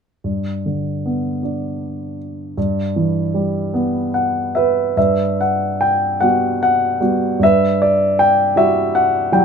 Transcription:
0.24 2.53 G2 soft
0.66 2.16 D3 soft
1.06 2.54 B3 soft
1.43 2.54 D4 soft
2.57 4.93 G2 soft
2.96 4.52 E3 soft
3.34 4.93 G3 soft
3.74 4.93 B3 soft
4.14 4.52 F#5 soft
4.55 4.97 B4 medium
4.55 4.94 E5 soft
4.97 7.38 G2 soft
4.97 6.18 B4 soft
4.97 5.40 E5 medium
5.41 5.82 F#5 medium
5.81 6.23 G5 medium
6.20 6.99 G3 soft
6.20 6.99 B3 soft
6.20 7.00 F#4 soft
6.20 6.61 F#5 medium
6.63 7.44 F#5 medium
7.01 7.40 G3 soft
7.01 7.40 B3 soft
7.01 7.40 F#4 soft
7.40 9.45 G2 soft
7.40 7.83 E5 medium
7.44 8.55 B4 soft
7.82 8.21 D5 medium
8.19 8.58 G5 medium
8.56 9.30 G3 soft
8.56 9.30 E4 soft
8.56 9.31 F#4 soft
8.56 8.93 E5 medium
8.95 9.34 F#5 medium
9.32 9.45 F#3 soft
9.32 9.45 G3 soft
9.32 9.45 E4 soft
9.32 9.45 G5 medium

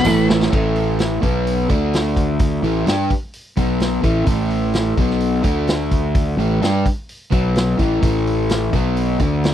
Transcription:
0.00 0.27 B5 medium
0.04 0.49 A1 medium
0.04 0.51 A2 medium
0.04 0.51 E3 medium
0.04 0.28 A3 medium
0.04 0.52 A3 loud
0.04 0.28 C#4 medium
0.04 0.27 E4 medium
0.04 0.27 A4 medium
0.04 mid tom medium
0.04 tambourine medium
0.08 0.53 E4 medium
0.08 0.53 A4 medium
0.08 0.54 C#5 medium
0.08 0.53 E5 medium
0.28 0.53 C#4 soft
0.28 0.52 E4 medium
0.28 0.52 A4 medium
0.28 snare loud
0.42 snare medium
0.52 1.19 A1 medium
0.52 1.22 A2 medium
0.52 1.22 E3 medium
0.52 1.23 A3 medium
0.52 kick medium
0.52 crash medium
0.76 open hi-hat soft
0.99 snare medium
0.99 open hi-hat medium
1.22 1.66 B1 medium
1.22 1.68 B2 medium
1.22 1.69 F#3 medium
1.22 1.69 B3 medium
1.22 kick medium
1.22 open hi-hat soft
1.47 open hi-hat medium
1.69 2.59 D2 medium
1.69 2.62 D3 medium
1.69 2.62 A3 medium
1.69 2.63 D4 medium
1.69 kick medium
1.69 open hi-hat soft
1.93 snare medium
1.93 open hi-hat medium
2.17 kick medium
2.17 open hi-hat soft
2.39 kick medium
2.39 open hi-hat medium
2.63 2.85 A1 medium
2.63 2.86 A2 medium
2.63 2.86 E3 medium
2.63 2.86 A3 medium
2.63 open hi-hat soft
2.86 3.08 G2 medium
2.86 3.09 G3 medium
2.86 3.09 D4 medium
2.86 3.10 G4 medium
2.86 snare medium
2.86 open hi-hat soft
3.10 kick medium
3.10 open hi-hat soft
3.33 open hi-hat medium
3.57 4.01 B1 medium
3.57 4.03 B2 medium
3.57 4.03 F#3 medium
3.57 4.03 B3 medium
3.57 kick medium
3.57 open hi-hat soft
3.80 snare medium
3.80 open hi-hat medium
4.03 4.25 A1 medium
4.03 4.25 A2 medium
4.03 4.26 E3 medium
4.03 4.27 A3 medium
4.03 kick medium
4.03 open hi-hat soft
4.26 4.93 A1 medium
4.26 4.96 A2 medium
4.26 4.97 E3 medium
4.26 4.97 A3 medium
4.26 kick medium
4.26 open hi-hat medium
4.50 open hi-hat soft
4.74 snare medium
4.74 open hi-hat medium
4.97 5.41 B1 medium
4.97 5.42 B2 medium
4.97 5.43 F#3 medium
4.97 5.44 B3 medium
4.97 kick medium
4.97 open hi-hat soft
5.10 snare soft
5.20 open hi-hat medium
5.43 6.34 D2 medium
5.43 6.36 D3 medium
5.43 6.37 A3 medium
5.43 6.37 D4 medium
5.43 kick medium
5.43 open hi-hat soft
5.68 snare medium
5.68 open hi-hat medium
5.91 kick medium
5.91 open hi-hat soft
6.15 kick medium
6.15 open hi-hat medium
6.37 6.59 A1 medium
6.37 6.61 A2 medium
6.37 6.61 E3 medium
6.37 6.61 A3 medium
6.37 open hi-hat soft
6.61 6.83 G2 medium
6.61 6.84 G3 medium
6.61 6.84 D4 medium
6.61 6.85 G4 medium
6.61 snare medium
6.61 open hi-hat medium
6.86 kick medium
6.86 open hi-hat soft
7.09 open hi-hat medium
7.31 7.75 B1 medium
7.31 7.78 B2 medium
7.31 7.78 F#3 medium
7.31 7.78 B3 medium
7.31 kick medium
7.31 open hi-hat soft
7.56 snare medium
7.56 open hi-hat soft
7.78 8.00 A1 medium
7.78 8.00 A2 medium
7.78 8.02 E3 medium
7.78 8.02 A3 medium
7.78 kick medium
7.78 open hi-hat soft
8.02 8.69 A1 medium
8.02 8.71 A2 medium
8.02 8.72 E3 medium
8.02 8.72 A3 medium
8.02 kick medium
8.02 open hi-hat medium
8.27 open hi-hat soft
8.49 snare medium
8.49 open hi-hat medium
8.73 9.16 B1 medium
8.73 9.19 B2 medium
8.73 9.19 F#3 medium
8.73 9.20 B3 medium
8.73 kick medium
8.73 open hi-hat soft
8.97 open hi-hat medium
9.19 9.53 D2 medium
9.19 9.53 D3 medium
9.19 9.53 A3 medium
9.19 9.53 D4 medium
9.19 kick medium
9.19 open hi-hat soft
9.44 snare medium
9.44 open hi-hat medium

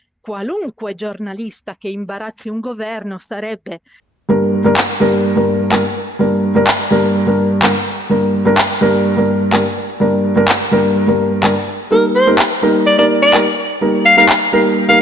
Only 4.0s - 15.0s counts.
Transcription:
4.29 4.62 G2 medium
4.29 4.62 G3 medium
4.29 4.62 A#3 medium
4.29 4.62 D4 medium
4.29 4.62 A#4 medium
4.65 4.73 G2 medium
4.65 4.73 G3 medium
4.65 4.73 A#3 medium
4.65 4.73 D4 medium
4.65 4.74 A#4 medium
4.77 clap loud
5.00 5.33 G2 medium
5.00 5.33 G3 medium
5.00 5.34 A#3 medium
5.00 5.34 D4 medium
5.00 5.34 A#4 medium
5.36 5.69 G2 medium
5.36 5.69 G3 medium
5.36 5.69 A#3 medium
5.36 5.70 D4 medium
5.36 5.70 A#4 medium
5.72 5.80 G2 medium
5.72 5.80 G3 medium
5.72 5.80 A#3 medium
5.72 5.81 D4 medium
5.72 5.81 A#4 medium
5.72 clap loud
6.19 6.52 G2 medium
6.19 6.53 G3 medium
6.19 6.53 A#3 medium
6.19 6.53 D4 medium
6.19 6.53 A#4 medium
6.55 6.63 G2 medium
6.55 6.64 G3 medium
6.55 6.64 A#3 medium
6.55 6.64 D4 medium
6.55 6.64 A#4 medium
6.67 clap loud
6.91 7.24 G2 medium
6.91 7.24 G3 medium
6.91 7.24 A#3 medium
6.91 7.24 D4 medium
6.91 7.25 A#4 medium
7.26 7.60 G2 medium
7.26 7.60 G3 medium
7.26 7.60 A#3 medium
7.26 7.60 D4 medium
7.26 7.60 A#4 medium
7.62 7.71 G2 medium
7.62 7.71 G3 medium
7.62 7.71 A#3 medium
7.62 7.71 D4 medium
7.62 7.71 A#4 medium
7.62 clap loud
8.10 8.43 G2 medium
8.10 8.43 G3 medium
8.10 8.43 A#3 medium
8.10 8.43 D4 medium
8.10 8.43 A#4 medium
8.45 8.54 G2 medium
8.45 8.54 G3 medium
8.45 8.54 A#3 medium
8.45 8.54 D4 medium
8.45 8.54 A#4 medium
8.58 clap loud
8.81 9.14 G2 medium
8.81 9.14 G3 medium
8.81 9.15 A#3 medium
8.81 9.15 D4 medium
8.81 9.15 A#4 medium
9.17 9.50 G2 medium
9.17 9.50 G3 medium
9.17 9.50 A#3 medium
9.17 9.50 D4 medium
9.17 9.51 A#4 medium
9.53 9.61 G2 medium
9.53 9.61 G3 medium
9.53 9.61 A#3 medium
9.53 9.61 D4 medium
9.53 9.62 A#4 medium
9.53 clap loud
10.00 10.33 G2 medium
10.00 10.33 G3 medium
10.00 10.34 A#3 medium
10.00 10.34 D4 medium
10.00 10.34 A#4 medium
10.36 10.44 G2 medium
10.36 10.44 G3 medium
10.36 10.45 A#3 medium
10.36 10.45 D4 medium
10.36 10.45 A#4 medium
10.48 clap loud
10.72 11.05 G2 medium
10.72 11.05 G3 medium
10.72 11.05 A#3 medium
10.72 11.05 D4 medium
10.72 11.05 A#4 medium
11.07 11.40 G2 medium
11.07 11.41 G3 medium
11.07 11.41 A#3 medium
11.07 11.41 D4 medium
11.07 11.41 A#4 medium
11.43 11.51 G2 medium
11.43 11.52 G3 medium
11.43 11.52 A#3 medium
11.43 11.52 D4 medium
11.43 11.52 A#4 medium
11.43 clap loud
11.91 12.24 G3 medium
11.91 12.24 A#3 medium
11.91 12.24 D#4 medium
11.91 12.05 A#4 medium
11.91 12.24 A#4 medium
12.15 12.29 C5 medium
12.26 12.35 G3 medium
12.26 12.35 A#3 medium
12.26 12.35 D#4 medium
12.26 12.35 A#4 medium
12.39 clap loud
12.62 12.95 G3 medium
12.62 12.95 A#3 medium
12.62 12.96 D#4 medium
12.62 12.96 A#4 medium
12.87 12.94 D5 medium
12.98 13.31 G3 medium
12.98 13.31 A#3 medium
12.98 13.31 D#4 medium
12.98 13.32 A#4 medium
12.98 13.06 D5 medium
13.22 13.36 D5 medium
13.33 13.42 G3 medium
13.33 13.42 A#3 medium
13.33 13.42 D#4 medium
13.33 13.43 A#4 medium
13.33 clap loud
13.81 14.14 G3 medium
13.81 14.14 A#3 medium
13.81 14.15 D#4 medium
13.81 14.15 A#4 medium
14.05 14.13 F5 medium
14.17 14.25 G3 medium
14.17 14.25 A#3 medium
14.17 14.26 D#4 medium
14.17 14.26 A#4 loud
14.17 14.25 F5 medium
14.29 clap loud
14.52 14.86 G3 medium
14.52 14.86 A#3 medium
14.52 14.86 D#4 medium
14.52 14.86 A#4 loud
14.88 15.02 G3 medium
14.88 15.02 A#3 medium
14.88 15.02 D#4 medium
14.88 15.02 A#4 medium
14.88 14.96 F5 medium

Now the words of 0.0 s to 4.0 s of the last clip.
qualunque giornalista che imbarazzi un governo sarebbe